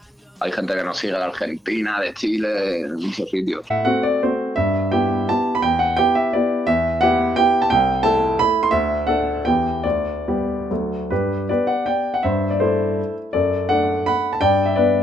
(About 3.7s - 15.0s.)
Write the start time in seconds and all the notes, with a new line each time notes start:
Already playing: A2 E5 F#5
3.85 A3 C4 F#4 F#5
4.03 D5
4.23 A3 C4 F#4 C5
4.56 G2 E5
4.92 B3 E4 G4 G5
5.29 B3 E4 G4 A5
5.55 B5
5.62 E2 G5
5.79 F#5
5.97 B3 E4 G4 G5
6.15 E5
6.33 B3 E4 G4 D5
6.67 E2 E5
7.01 B3 E4 G4 F#5
7.36 B3 E4 G4 G5
7.62 A5
7.70 C2 G5
8.03 A3 E4 A4 A5
8.39 A3 E4 A4 B5
8.63 C6
8.71 D2 E5
9.07 A3 D4 A4 F#5
9.45 E2 E3 B3 G4 G5
9.83 D2 D5
10.28 G3 B3 G4
10.70 D2 F#3 A3 A4
11.10 G2 G4 B4
11.49 B3 G4 B4 D5
11.67 D5 F#5
11.86 D5 G5
12.14 F#5
12.23 G2 C5 E5
12.51 D5
12.60 A3 E4 A4 C5
13.33 F#2 A4 D5
13.69 A3 D4 D5 F#5
14.06 F#5 B5
14.33 A5
14.41 G2 D5 G5
14.66 E5
14.76 B3 D4 B4 D5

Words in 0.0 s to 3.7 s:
Hay gente que nos sigue de Argentina, de Chile, en muchos sitios.